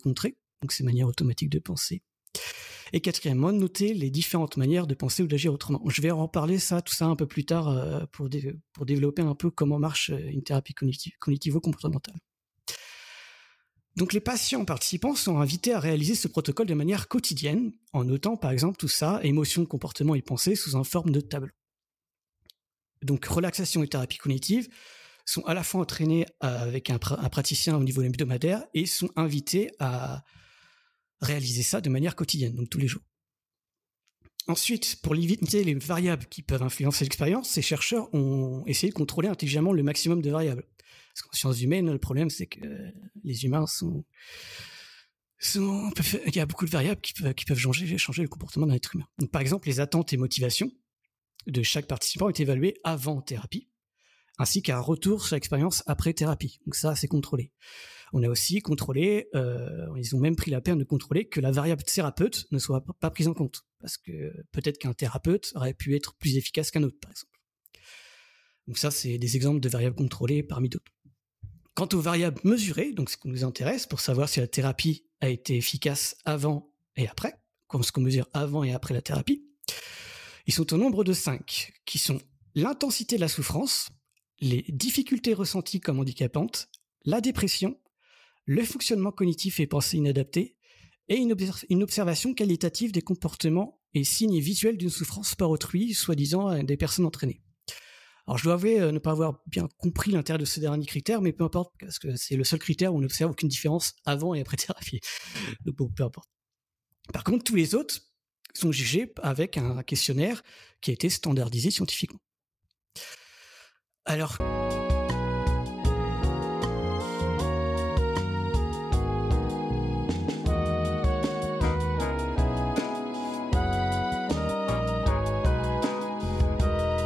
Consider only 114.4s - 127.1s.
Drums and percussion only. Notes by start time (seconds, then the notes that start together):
114.70 closed hi-hat
114.90 kick, closed hi-hat
115.09 cross-stick, closed hi-hat
115.47 kick, closed hi-hat
115.66 closed hi-hat
115.85 kick, closed hi-hat
116.23 kick, closed hi-hat
116.42 closed hi-hat
116.62 cross-stick, closed hi-hat
117.00 open hi-hat
117.19 closed hi-hat
117.39 closed hi-hat
117.77 closed hi-hat
117.97 kick, closed hi-hat
118.15 cross-stick, closed hi-hat
118.54 kick, closed hi-hat
118.73 closed hi-hat
118.92 kick, closed hi-hat
119.31 kick, closed hi-hat
119.50 closed hi-hat
120.09 snare
120.28 snare
120.46 kick, closed hi-hat
120.66 closed hi-hat
120.85 closed hi-hat
121.04 kick, closed hi-hat
121.23 snare, closed hi-hat
121.42 closed hi-hat
121.61 kick, snare, closed hi-hat
121.80 closed hi-hat
122.00 closed hi-hat
122.19 closed hi-hat
122.38 kick, closed hi-hat
122.57 closed hi-hat
122.76 snare, closed hi-hat
122.95 closed hi-hat
123.14 open hi-hat
123.34 closed hi-hat
123.53 kick, closed hi-hat
123.73 closed hi-hat
123.92 closed hi-hat
124.12 closed hi-hat
124.30 snare, closed hi-hat
124.49 closed hi-hat
124.68 closed hi-hat
124.87 closed hi-hat
125.06 kick, closed hi-hat
125.26 closed hi-hat
125.45 kick, closed hi-hat
125.64 closed hi-hat
125.82 snare, closed hi-hat
126.01 closed hi-hat
126.20 open hi-hat
126.40 kick, closed hi-hat
126.60 kick, closed hi-hat
126.79 closed hi-hat
126.98 closed hi-hat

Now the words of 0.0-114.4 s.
contrer, donc ces manières automatiques de penser. Et quatrièmement, noter les différentes manières de penser ou d'agir autrement. Je vais en parler ça, tout ça un peu plus tard euh, pour, pour développer un peu comment marche euh, une thérapie cognitive, cognitivo-comportementale. Donc les patients participants sont invités à réaliser ce protocole de manière quotidienne, en notant par exemple tout ça, émotions, comportements et pensées sous une forme de tableau. Donc relaxation et thérapie cognitive, sont à la fois entraînés euh, avec un, praticien au niveau hebdomadaire et sont invités à réaliser ça de manière quotidienne, donc tous les jours. Ensuite, pour limiter les variables qui peuvent influencer l'expérience, ces chercheurs ont essayé de contrôler intelligemment le maximum de variables. Parce qu'en sciences humaines, le problème, c'est que les humains sont, il y a beaucoup de variables qui peuvent, changer le comportement d'un être humain. Donc, par exemple, les attentes et motivations de chaque participant ont été évaluées avant thérapie ainsi qu'un retour sur l'expérience après thérapie. Donc ça, c'est contrôlé. On a aussi contrôlé, euh, ils ont même pris la peine de contrôler que la variable thérapeute ne soit pas prise en compte, parce que peut-être qu'un thérapeute aurait pu être plus efficace qu'un autre, par exemple. Donc ça, c'est des exemples de variables contrôlées parmi d'autres. Quant aux variables mesurées, donc ce qui nous intéresse pour savoir si la thérapie a été efficace avant et après, ce qu'on mesure avant et après la thérapie, ils sont au nombre de cinq, qui sont l'intensité de la souffrance, les difficultés ressenties comme handicapantes, la dépression, le fonctionnement cognitif et pensée inadapté, et une, observation qualitative des comportements et signes visuels d'une souffrance par autrui, soi-disant des personnes entraînées. Alors je dois avouer euh, ne pas avoir bien compris l'intérêt de ce dernier critère, mais peu importe, parce que c'est le seul critère où on n'observe aucune différence avant et après thérapie. Peu importe. Par contre, tous les autres sont jugés avec un questionnaire qui a été standardisé scientifiquement. Alors